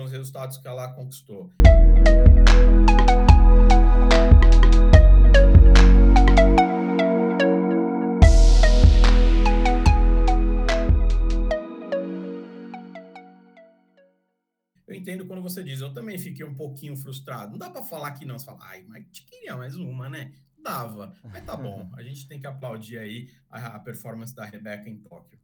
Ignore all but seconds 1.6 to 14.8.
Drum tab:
HH |x---x---x---x-x-|x---x---x---x-x-|x---x---x---x-x-|----------------|
CP |--------x-------|--------x-------|--------x-------|----------------|
SD |-------------r--|-----------r-r--|-------------r--|----------------|
BD |o-----o---------|o---------o-----|o-----o---------|----------------|

HH |x---x---x---x-x-|x---x---x---x-x-|----------------|----------------|
CP |--------x-------|--------x-------|----------------|----------------|
SD |----------------|----------------|----------------|----------------|
BD |o-----o---------|o---------o-----|----------------|----------------|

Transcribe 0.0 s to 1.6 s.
os resultados que ela conquistou.